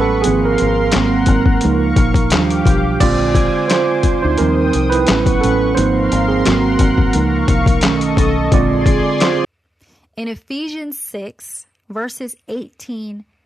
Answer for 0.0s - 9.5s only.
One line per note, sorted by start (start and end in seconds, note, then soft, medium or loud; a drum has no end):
0.00 0.22 A1 medium
0.00 0.22 F#3 medium
0.00 0.22 B3 soft
0.00 0.22 C#4 medium
0.00 0.26 A4 medium
0.00 0.23 B4 medium
0.00 0.26 B4 medium
0.00 0.23 F#5 medium
0.00 0.23 C#6 medium
0.22 0.89 F3 medium
0.22 0.90 A#3 medium
0.22 0.90 C4 medium
0.22 0.47 G#4 loud
0.22 2.29 A#4 medium
0.22 0.92 F5 medium
0.22 1.61 C6 medium
0.22 closed hi-hat medium
0.27 0.57 G#1 loud
0.45 2.15 A#4 medium
0.58 0.91 G#1 medium
0.58 closed hi-hat medium
0.92 1.59 F#3 medium
0.92 1.59 A#3 medium
0.92 1.59 C4 medium
0.92 1.61 F#5 medium
0.92 snare medium
0.92 clap medium
0.92 closed hi-hat medium
0.96 1.25 G#1 loud
1.26 1.59 G#1 medium
1.26 kick medium
1.26 closed hi-hat medium
1.46 kick medium
1.61 1.94 C#2 loud
1.61 2.09 F3 medium
1.61 2.10 A#3 medium
1.61 2.10 D#4 medium
1.61 2.29 F5 medium
1.61 2.31 C#6 medium
1.61 closed hi-hat medium
1.96 2.34 A#1 medium
1.96 kick loud
1.96 closed hi-hat medium
2.15 kick medium
2.15 closed hi-hat medium
2.30 2.64 D#2 loud
2.30 2.79 F3 medium
2.30 2.79 G3 soft
2.30 2.99 G4 medium
2.30 2.99 F5 medium
2.30 2.98 D6 medium
2.30 snare loud
2.30 clap loud
2.30 closed hi-hat medium
2.34 2.80 D4 medium
2.51 closed hi-hat soft
2.66 2.97 B1 medium
2.66 kick loud
2.66 closed hi-hat medium
2.99 3.48 A#1 loud
2.99 3.47 D3 medium
2.99 3.48 G#3 medium
2.99 3.48 C4 medium
2.99 3.66 F4 medium
2.99 5.05 C5 medium
2.99 3.71 D5 loud
2.99 4.36 G#5 medium
2.99 4.36 D6 medium
2.99 kick loud
2.99 closed hi-hat medium
2.99 crash medium
3.35 kick medium
3.35 closed hi-hat medium
3.68 4.19 F4 medium
3.68 4.21 C5 medium
3.68 snare medium
3.68 clap medium
3.68 closed hi-hat medium
4.03 muted fingered electric bass stroke soft
4.03 kick medium
4.03 closed hi-hat medium
4.22 4.38 D2 medium
4.22 4.38 D#4 medium
4.22 4.39 C5 medium
4.38 4.70 D#2 loud
4.38 5.04 F3 medium
4.38 5.04 G3 soft
4.38 5.05 C4 medium
4.38 4.88 D#4 medium
4.38 4.92 A#4 medium
4.38 5.06 G5 medium
4.38 5.06 D#6 medium
4.38 closed hi-hat medium
4.73 5.05 C2 medium
4.73 closed hi-hat medium
4.90 5.38 E4 medium
4.90 5.42 B4 medium
4.90 closed hi-hat soft
5.06 5.39 A1 medium
5.06 5.72 F#3 medium
5.06 5.73 B3 soft
5.06 5.42 C#4 medium
5.06 5.75 B4 medium
5.06 5.75 F#5 medium
5.06 5.75 C#6 medium
5.06 snare loud
5.06 clap medium
5.06 closed hi-hat medium
5.26 kick medium
5.26 closed hi-hat medium
5.41 5.74 A1 medium
5.41 5.74 C#4 medium
5.41 5.77 A4 medium
5.41 closed hi-hat medium
5.75 6.08 G#1 medium
5.75 6.41 F3 medium
5.75 6.42 A#3 medium
5.75 6.29 C4 medium
5.75 6.26 D#4 medium
5.75 7.80 A#4 medium
5.75 6.25 C5 loud
5.75 6.44 F5 medium
5.75 7.12 C6 medium
5.75 closed hi-hat medium
6.12 6.42 G#1 medium
6.12 closed hi-hat medium
6.28 6.44 C4 medium
6.28 6.45 G#4 medium
6.44 6.77 G#1 medium
6.44 7.11 F#3 medium
6.44 7.11 A#3 medium
6.44 7.11 C4 medium
6.44 7.10 F#4 medium
6.44 7.13 F#5 medium
6.44 snare medium
6.44 clap medium
6.44 closed hi-hat medium
6.79 7.11 G#1 medium
6.79 kick medium
6.79 closed hi-hat medium
6.98 kick medium
7.13 7.46 C#2 medium
7.13 7.60 F3 medium
7.13 7.61 A#3 soft
7.13 7.61 D#4 medium
7.13 7.82 F5 medium
7.13 8.50 C#6 medium
7.13 closed hi-hat medium
7.48 7.85 C2 medium
7.48 kick medium
7.48 closed hi-hat medium
7.66 kick medium
7.66 closed hi-hat medium
7.81 8.15 B1 loud
7.81 8.30 D#3 medium
7.81 8.30 A3 soft
7.81 8.30 C#4 medium
7.81 8.51 A4 medium
7.81 8.51 D#5 medium
7.81 snare loud
7.81 clap loud
7.81 closed hi-hat medium
8.01 closed hi-hat medium
8.17 8.49 B1 medium
8.17 kick loud
8.17 closed hi-hat medium
8.52 9.00 A#1 loud
8.52 9.45 D3 medium
8.52 9.45 G#3 medium
8.52 9.45 C4 medium
8.52 9.18 F4 medium
8.52 9.45 G#4 medium
8.52 9.45 D5 medium
8.52 9.24 D5 medium
8.52 9.45 C6 medium
8.52 kick loud
8.52 closed hi-hat medium
8.86 kick loud
8.86 closed hi-hat medium
9.20 9.45 F4 medium
9.20 9.45 C5 medium
9.20 snare medium
9.20 clap medium
9.20 closed hi-hat medium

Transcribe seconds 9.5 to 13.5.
In Ephesians 6, verses 18